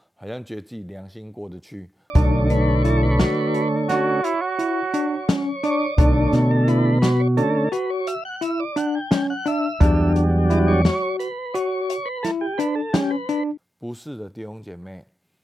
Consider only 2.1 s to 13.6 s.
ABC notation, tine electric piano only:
X:1
M:11/8
L:1/8
Q:1/4=86
K:Bm
V:1 name="Tine electric piano"
D2 E F2 F2 E D C D | D2 E F2 F2 E D C D | D2 E F2 F2 E D C D |]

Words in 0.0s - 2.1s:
好像觉得自己良心过得去。